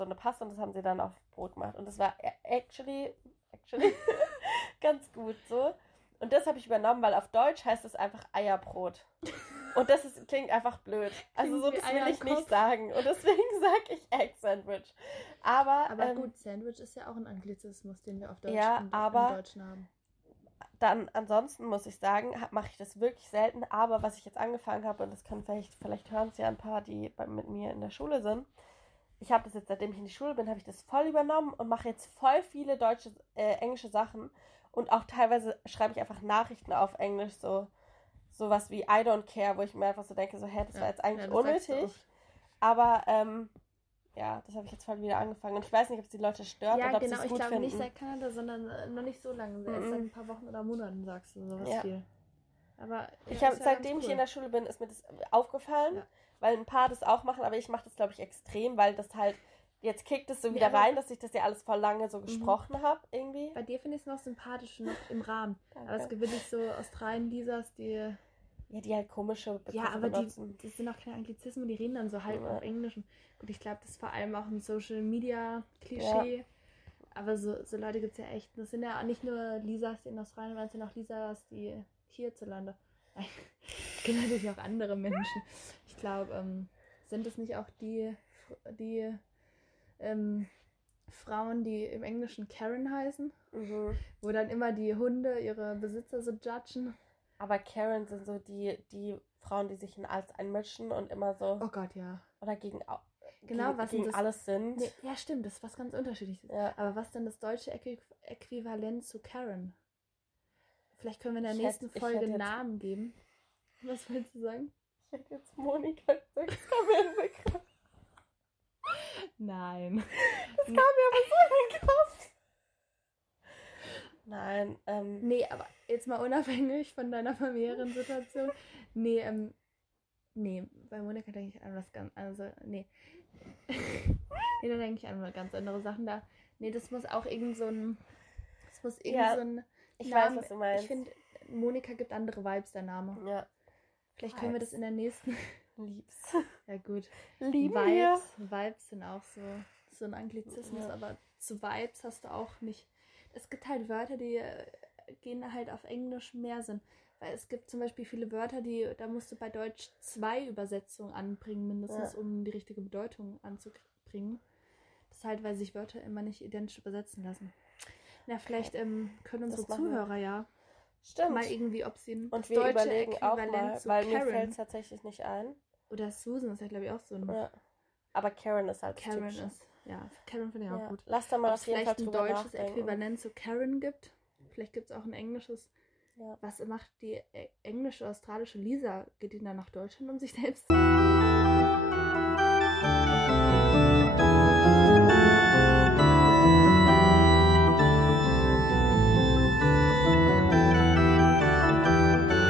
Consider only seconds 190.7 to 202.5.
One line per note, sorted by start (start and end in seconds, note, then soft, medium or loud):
190.70 191.58 E2 medium
190.70 191.58 E3 medium
190.70 190.94 F#4 medium
190.70 191.60 E5 medium
190.98 191.18 G4 medium
191.21 191.41 A4 medium
191.45 191.73 G4 medium
191.92 192.11 F#4 medium
192.15 192.34 E4 medium
192.38 192.66 G4 medium
192.38 192.57 G5 medium
192.61 192.80 A5 medium
192.84 193.12 D2 medium
192.84 193.12 D3 medium
192.84 194.00 A4 medium
192.84 193.03 G5 medium
193.07 193.26 F#5 medium
193.29 193.48 C2 medium
193.29 193.48 C3 medium
193.29 194.07 E5 medium
193.52 193.71 B1 medium
193.52 193.71 B2 medium
193.74 194.02 D2 medium
193.74 194.02 D3 medium
194.19 194.47 E2 medium
194.19 194.47 E3 medium
194.19 194.96 G#4 medium
194.19 194.96 G#5 medium
194.65 194.84 F2 medium
194.65 194.84 F3 medium
194.87 195.06 G#2 medium
194.87 195.06 G#3 medium
195.09 195.37 A3 loud
195.09 195.86 F#4 medium
195.09 195.86 A5 medium
195.54 195.82 C2 medium
195.54 195.82 C3 medium
195.99 196.26 D2 loud
195.99 196.27 D3 medium
195.99 196.76 E4 medium
195.99 197.55 B5 medium
196.43 196.63 E2 medium
196.43 196.63 E3 medium
196.65 196.85 F#2 medium
196.65 196.85 F#3 medium
196.88 197.67 E2 medium
196.88 197.67 E3 medium
196.88 197.67 G4 medium
197.79 198.08 D2 medium
197.79 198.08 D3 medium
197.79 199.36 A4 medium
197.79 200.13 A5 medium
198.25 198.54 C2 medium
198.25 198.54 C3 medium
198.71 198.91 B1 medium
198.71 198.91 B2 medium
198.94 199.13 A1 medium
198.94 199.13 A2 medium
199.16 199.44 C2 medium
199.16 199.44 C3 medium
199.61 199.89 D2 medium
199.61 199.89 D3 medium
199.61 200.38 B4 medium
200.06 200.26 E2 medium
200.06 200.26 E3 medium
200.29 200.48 F#2 medium
200.29 200.48 F#3 medium
200.52 201.29 E2 medium
200.52 201.29 E3 medium
200.52 200.80 A4 medium
200.52 200.71 G5 medium
200.74 200.93 F#5 medium
200.96 201.24 G4 medium
200.96 201.15 E5 medium
201.19 201.38 G5 medium
201.41 201.69 D2 medium
201.41 201.69 D3 medium
201.41 201.60 F#4 medium
201.41 201.69 A5 medium
201.63 201.82 E4 medium
201.85 202.13 E2 medium
201.85 202.13 E3 medium
201.85 202.13 G4 medium
201.85 202.13 G5 medium
202.30 202.49 F#2 medium
202.30 202.49 F#3 medium
202.30 202.49 A4 medium
202.30 202.49 F#5 medium